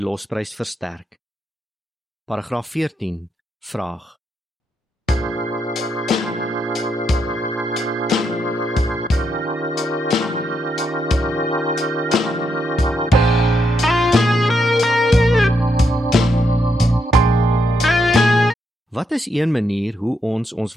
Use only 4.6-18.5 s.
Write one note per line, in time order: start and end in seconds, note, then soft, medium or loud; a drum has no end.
5.08 9.07 A#2 soft
5.08 9.07 D4 soft
5.08 9.06 F4 soft
5.08 9.07 G#4 soft
5.08 9.06 C5 soft
5.08 kick medium
5.08 closed hi-hat medium
5.76 closed hi-hat soft
6.08 snare medium
6.08 closed hi-hat medium
6.75 closed hi-hat soft
7.09 kick medium
7.09 closed hi-hat medium
7.76 closed hi-hat soft
8.10 snare medium
8.10 closed hi-hat medium
8.76 kick medium
8.76 closed hi-hat soft
9.10 13.09 D#3 medium
9.10 13.09 C#4 soft
9.10 13.09 F4 soft
9.10 13.09 G4 soft
9.10 13.09 A#4 medium
9.10 kick medium
9.10 closed hi-hat medium
9.77 closed hi-hat soft
10.10 snare medium
10.10 closed hi-hat medium
10.78 closed hi-hat soft
11.11 kick medium
11.11 closed hi-hat medium
11.77 closed hi-hat soft
12.11 snare medium
12.11 closed hi-hat medium
12.78 kick medium
12.78 closed hi-hat soft
13.12 14.08 A#1 medium
13.12 17.10 C4 medium
13.12 17.10 D4 medium
13.12 17.11 G#4 medium
13.12 17.11 C5 medium
13.12 17.10 G5 soft
13.12 kick loud
13.12 crash medium
13.79 closed hi-hat medium
13.84 14.14 F4 medium
14.12 15.09 A#2 medium
14.12 snare medium
14.12 closed hi-hat medium
14.16 14.47 G#4 medium
14.50 14.81 A#4 medium
14.79 closed hi-hat soft
14.83 15.46 A#4 medium
15.12 16.09 A#1 medium
15.12 kick medium
15.12 closed hi-hat medium
15.79 kick medium
15.79 closed hi-hat medium
16.12 16.76 A#1 medium
16.12 snare loud
16.12 closed hi-hat medium
16.80 16.95 A#1 medium
16.80 closed hi-hat medium
17.13 18.10 A#1 medium
17.13 18.54 G#3 medium
17.13 18.54 A#3 medium
17.13 18.54 D4 medium
17.13 18.54 G#4 medium
17.13 18.54 G5 medium
17.13 18.54 C6 medium
17.13 kick loud
17.13 closed hi-hat medium
17.80 18.15 F4 medium
17.80 closed hi-hat medium
18.14 18.54 A#2 medium
18.14 18.48 G#4 medium
18.14 snare medium
18.14 closed hi-hat medium
18.50 18.54 A#4 medium